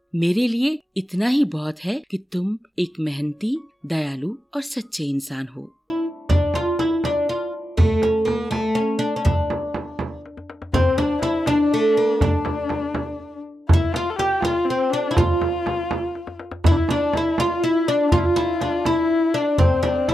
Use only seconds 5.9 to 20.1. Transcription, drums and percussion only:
6.29 frame drum, tombak dum
6.54 tombak tek, frame drum
6.79 tombak tek, frame drum
7.04 tombak tek, frame drum
7.29 tombak ka
7.78 frame drum, tombak dum
8.02 tombak tek, frame drum
8.27 tombak tek, frame drum
8.52 tombak tek, frame drum
8.77 tombak ka
9.26 tombak dum, frame drum
9.50 tombak tek, frame drum
9.74 tombak tek, frame drum
9.99 tombak tek, frame drum
10.26 tombak tek
10.37 tombak ka
10.50 tombak tek
10.62 tombak ka
10.73 tombak dum, frame drum
10.98 tombak tek, frame drum
11.22 tombak tek, frame drum
11.46 tombak tek, frame drum
11.72 tombak ka
12.21 tombak dum, frame drum
12.45 tombak tek, frame drum
12.69 tombak tek, frame drum
12.95 tombak tek, frame drum
13.20 tombak ka
13.69 frame drum, tombak dum
13.94 tombak tek, frame drum
14.19 tombak tek, frame drum
14.42 tombak tek, frame drum
14.68 tombak ka
15.17 frame drum, tombak dum
15.42 tombak tek, frame drum
15.66 tombak tek, frame drum
15.91 tombak tek, frame drum
16.15 tombak tek
16.27 tombak ka
16.39 tombak tek
16.51 tombak ka
16.64 frame drum, tombak dum
16.89 frame drum
17.14 tombak tek, frame drum
17.38 tombak tek, frame drum
17.63 tombak ka
18.12 tombak dum, frame drum
18.36 tombak tek, frame drum
18.61 tombak tek, frame drum
18.85 tombak tek, frame drum
19.10 tombak ka
19.58 tombak dum, frame drum
19.83 tombak tek, frame drum
20.09 frame drum

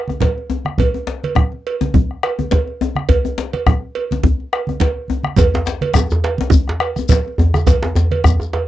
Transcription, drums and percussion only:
0.08 bombo rim, djembe slap, high conga, djembe tone
0.20 bombo low, cowbell, djembe slap, high conga, low conga
0.38 djembe slap
0.50 djembe tone
0.65 bombo rim, high conga
0.78 bombo low, cowbell, djembe slap, low conga, djembe bass
0.94 djembe tone
1.07 bombo rim, djembe slap
1.24 cowbell, high conga
1.35 bombo rim, bombo low, djembe tone, low conga
1.52 djembe slap, high conga
1.67 cowbell
1.81 djembe slap, djembe tone, high conga
1.94 bombo low, djembe bass, low conga
2.10 bombo rim, high conga
2.23 bombo rim, cowbell, high conga
2.39 bombo rim, djembe slap, djembe tone, high conga
2.51 bombo low, cowbell, djembe slap, high conga, low conga
2.67 djembe slap
2.81 djembe tone
2.95 bombo rim, high conga
3.09 bombo rim, bombo low, cowbell, djembe slap, high conga, low conga, djembe bass
3.24 djembe slap, high conga, djembe tone
3.38 djembe slap
3.53 bombo rim, cowbell, high conga
3.66 bombo rim, bombo low, high conga, djembe tone, low conga
3.95 cowbell, djembe slap
4.11 djembe slap, high conga, djembe tone
4.23 bombo low, high conga, low conga, djembe bass
4.40 djembe slap
4.53 bombo rim, cowbell
4.67 bombo rim, high conga, djembe tone
4.80 bombo low, cowbell, djembe slap, low conga
5.08 high conga, djembe tone
5.23 bombo rim, high conga
5.36 bombo low, cowbell, djembe slap, djembe tone, low conga, djembe bass, shekere
5.54 djembe slap, djembe tone
5.66 bombo rim, djembe slap, shekere
5.81 cowbell, high conga
5.94 bombo rim, bombo low, djembe slap, djembe tone, low conga, shekere
6.11 djembe slap, djembe tone, shekere
6.24 cowbell, djembe slap
6.38 djembe slap, high conga, djembe tone
6.50 bombo low, low conga, djembe bass, shekere
6.67 bombo rim, djembe slap, high conga
6.80 bombo rim, cowbell, high conga
6.96 bombo rim, djembe slap, high conga, djembe tone, shekere
7.09 bombo low, cowbell, djembe slap, high conga, low conga, shekere
7.28 djembe slap
7.38 djembe tone, djembe bass
7.54 bombo rim, high conga, djembe tone, shekere
7.67 bombo low, cowbell, djembe slap, low conga, djembe bass, shekere
7.83 djembe slap, djembe tone
7.96 bombo rim, djembe slap, djembe bass, shekere
8.11 cowbell, high conga
8.24 bombo rim, bombo low, djembe tone, low conga, djembe bass, shekere
8.40 djembe slap, djembe tone, high conga, shekere
8.53 cowbell, djembe slap

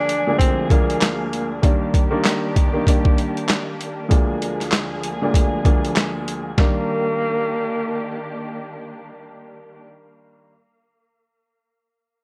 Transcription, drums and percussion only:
0.09 closed hi-hat
0.40 kick, closed hi-hat
0.70 kick, closed hi-hat
0.90 closed hi-hat
1.01 snare, clap, closed hi-hat
1.33 closed hi-hat
1.63 kick, closed hi-hat
1.94 kick, closed hi-hat
2.24 snare, clap, closed hi-hat
2.56 kick, closed hi-hat
2.87 kick, closed hi-hat
3.05 kick
3.18 closed hi-hat
3.37 closed hi-hat
3.49 snare, clap, closed hi-hat
3.80 closed hi-hat
4.11 kick, closed hi-hat
4.42 closed hi-hat
4.60 snare, closed hi-hat
4.72 snare, clap, closed hi-hat
5.04 closed hi-hat
5.34 kick, closed hi-hat
5.65 kick, closed hi-hat
5.85 closed hi-hat
5.96 snare, clap, closed hi-hat
6.28 closed hi-hat
6.58 kick, snare

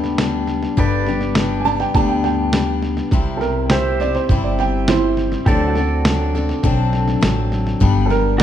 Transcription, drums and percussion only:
0.04 snare
0.18 snare, hi-hat pedal
0.47 snare
0.63 snare
0.77 kick, snare
1.06 snare
1.21 snare
1.35 snare, hi-hat pedal
1.65 snare
1.80 snare
1.94 kick, snare
2.24 snare
2.53 snare, hi-hat pedal
2.82 snare
2.97 snare
3.11 kick, snare
3.41 snare
3.70 snare, hi-hat pedal
4.00 snare
4.15 snare
4.29 kick, snare
4.59 snare
4.88 snare, hi-hat pedal
5.17 snare
5.32 snare
5.46 kick, snare
5.75 snare
6.05 snare, hi-hat pedal
6.35 snare
6.49 snare
6.63 kick, snare
6.93 snare
7.08 snare
7.23 snare, hi-hat pedal
7.52 snare
7.67 snare
7.81 kick, snare
8.10 snare
8.40 snare, hi-hat pedal

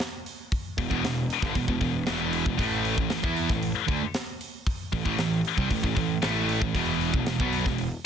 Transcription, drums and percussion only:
0.00 snare, open hi-hat
0.26 open hi-hat
0.52 kick, open hi-hat
0.78 kick, open hi-hat
0.91 kick
1.05 snare, open hi-hat
1.30 open hi-hat
1.42 kick, snare
1.55 kick, open hi-hat
1.68 kick
1.81 kick, open hi-hat
2.07 snare, open hi-hat
2.33 open hi-hat
2.46 kick
2.59 kick, open hi-hat
2.85 open hi-hat
2.98 kick
3.10 snare, open hi-hat
3.24 kick
3.36 open hi-hat
3.50 kick, snare
3.63 open hi-hat
3.88 kick, open hi-hat
4.14 snare, open hi-hat
4.41 open hi-hat
4.67 kick, open hi-hat
4.93 kick, open hi-hat
5.06 kick
5.19 snare, open hi-hat
5.45 open hi-hat
5.58 kick
5.71 kick, open hi-hat
5.84 kick
5.97 kick, open hi-hat
6.22 snare, open hi-hat
6.49 open hi-hat
6.62 kick
6.75 kick, open hi-hat
7.01 open hi-hat
7.14 kick
7.26 snare, open hi-hat
7.40 kick
7.53 open hi-hat
7.66 kick, snare
7.78 open hi-hat

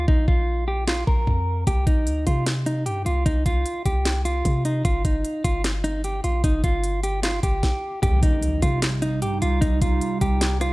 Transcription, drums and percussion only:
0.08 kick
0.28 kick
0.87 snare, clap
1.07 kick
1.27 kick
1.67 kick, closed hi-hat
1.87 kick, closed hi-hat
2.07 closed hi-hat
2.27 kick, closed hi-hat
2.46 snare, clap, closed hi-hat
2.66 closed hi-hat
2.86 closed hi-hat
3.06 closed hi-hat
3.26 kick, closed hi-hat
3.46 kick, closed hi-hat
3.66 closed hi-hat
3.86 kick, closed hi-hat
4.05 snare, clap, closed hi-hat
4.25 closed hi-hat
4.45 kick, closed hi-hat
4.65 closed hi-hat
4.85 kick, closed hi-hat
5.05 kick, closed hi-hat
5.25 closed hi-hat
5.44 kick, closed hi-hat
5.64 snare, clap, closed hi-hat
5.84 closed hi-hat
6.04 closed hi-hat
6.24 closed hi-hat
6.44 kick, closed hi-hat
6.64 kick, closed hi-hat
6.84 closed hi-hat
7.03 closed hi-hat
7.23 snare, clap, closed hi-hat
7.43 kick, closed hi-hat
7.63 kick, snare
8.03 kick, closed hi-hat
8.23 kick, closed hi-hat
8.43 closed hi-hat
8.62 kick, closed hi-hat
8.82 snare, clap, closed hi-hat
9.02 closed hi-hat
9.22 closed hi-hat
9.42 closed hi-hat
9.62 kick, closed hi-hat
9.82 kick, closed hi-hat
10.01 closed hi-hat
10.21 kick, closed hi-hat
10.41 snare, clap, closed hi-hat
10.61 cross-stick, closed hi-hat

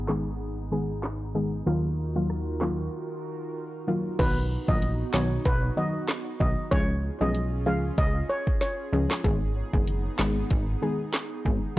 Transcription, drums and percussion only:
0.08 snare, clap
1.03 snare, clap
2.30 cross-stick
2.61 snare, clap
4.19 kick, closed hi-hat, crash
4.68 kick
4.82 closed hi-hat
5.14 snare, clap
5.45 kick, closed hi-hat
6.08 snare, clap, closed hi-hat
6.40 kick
6.72 kick, closed hi-hat
7.35 closed hi-hat
7.98 kick, closed hi-hat
8.47 kick
8.61 snare, closed hi-hat
9.11 snare, clap
9.24 kick, closed hi-hat
9.73 kick
9.87 closed hi-hat
10.19 snare, clap
10.50 kick, closed hi-hat
11.14 snare, clap, closed hi-hat
11.46 kick

